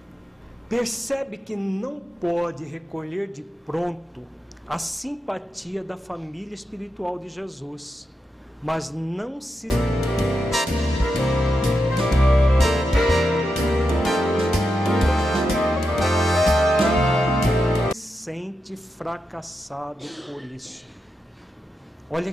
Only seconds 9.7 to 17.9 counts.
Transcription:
9.70 upright bass A#1, hollow-body jazz guitar C3 E3 A#3 D4, hi-hat pedal, ride
9.74 saxophone section F3 A#3 D4 A4
10.03 saxophone section E3, ride
10.07 saxophone section A#3 D4 G4
10.18 upright bass G1, hollow-body jazz guitar C3 E3 A#3 D4, ride
10.51 trumpet section E4 C5 D5 A#5, muted upright bass stroke
10.67 upright bass D2, hollow-body jazz guitar C3 E3 A#3 D4, hi-hat pedal, ride
11.00 saxophone section G3 D4 E4 A#4, muted upright bass stroke, kick
11.15 upright bass C2, hollow-body jazz guitar C3 E3 A#3 D4, saxophone section A#3 E4 G4 C5, ride
11.62 upright bass A#1, hollow-body jazz guitar C3 E3 A#3 D4, hi-hat pedal, ride
11.89 saxophone section C5
11.97 saxophone section A#3 E4 G4 D5, snare, ride
12.11 upright bass C2, hollow-body jazz guitar C3 E3 A#3 D4, ride
12.47 saxophone section A#3 E4 G4 C5
12.59 upright bass D2, hollow-body jazz guitar C3 E3 A#3 D4, saxophone section F3, trumpet section E4 C5 D5 A#5, hi-hat pedal, ride
12.63 saxophone section A#3 D4 A4
12.93 saxophone section G3 D4 E4 A#4, kick, crash
13.08 upright bass E2, hollow-body jazz guitar C3 E3 A#3 D4, trumpet section E4 C5 D5 A#5
13.42 saxophone section E3 A#3 D4 G4
13.56 upright bass D2, hollow-body jazz guitar C3 E3 A#3 D4, hi-hat pedal, ride
13.60 saxophone section E3 A#3 D4 G4
13.89 grand piano G3 A3 C4 D#4 F4, saxophone section C4 A4, ride
13.93 saxophone section G3 D#4
14.04 upright bass F2, hollow-body jazz guitar F3 A3 D#4 G4, trumpet section F4 A4 D#5 G5, ride
14.38 snare
14.53 upright bass G2, hollow-body jazz guitar F3 A3 D#4 G4, hi-hat pedal, ride
14.85 grand piano G3 A3 C4 D#4 F4, saxophone section G3 C4 D#4 A#4, ride
15.00 upright bass D2, hollow-body jazz guitar F3 A3 D#4 G4, ride
15.06 saxophone section A3 D#4 G4 C5
15.17 snare
15.34 grand piano G3 A3 C4 D#4 F4, snare
15.49 upright bass D#2, hollow-body jazz guitar F3 A3 D#4 G4, hi-hat pedal, ride
15.53 saxophone section C4 G4 A4 D#5
15.76 saxophone section C#5
15.82 ride
15.87 saxophone section A#3 D#4 G4 D5
15.98 upright bass F2, hollow-body jazz guitar F3 A3 D#4 G4, trumpet section F4 A4 D#5 G5, ride
16.02 saxophone section A3 D#4 G4 C5
16.34 saxophone section C4 G4 A4 D#5
16.46 upright bass D2, hollow-body jazz guitar F3 A3 D#4 G4, hi-hat pedal, ride
16.79 grand piano G3 A3 C4 D#4 F4, saxophone section D#4 C5, snare, ride
16.83 saxophone section A4 F5
16.95 upright bass C2, hollow-body jazz guitar F3 A3 D#4 G4
17.27 grand piano G3 A3 C4 D#4 G4
17.42 upright bass A#1, hollow-body jazz guitar F3 A3 D#4 G4, hi-hat pedal, ride
17.46 saxophone section G3 C4 D#4 A4
17.75 saxophone section E3 A#3 D4 G4, ride

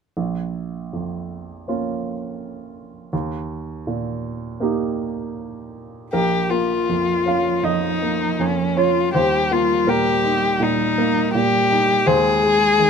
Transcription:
0.17 upright piano A#1
0.93 upright piano F2
1.68 upright piano A#3 C#4 F4
3.13 upright piano D#2
3.87 upright piano A#2
4.60 upright piano A#3 D#4 G4
6.12 upright piano A#1 A#4, cello F3, violin G4
6.50 upright piano A#3, violin F4
6.89 upright piano F2
7.25 upright piano C#4 F5
7.63 upright piano F2 D#5, violin D#4
8.02 upright piano A#3
8.39 upright piano F2, violin C#4
8.76 upright piano C#4 C#5, violin F4
9.14 upright piano D#2 C5, cello G3, violin G4
9.51 upright piano A#3, violin F4
9.87 upright piano A#2 A#4, violin G4
10.24 upright piano D#4
10.60 upright piano A#2, violin D#4
10.98 upright piano A#3
11.35 upright piano A#2, violin G4
11.70 upright piano D#4
12.06 upright piano D#2 C5, cello G#3, violin G#4
12.43 upright piano G#3
12.79 upright piano D#3

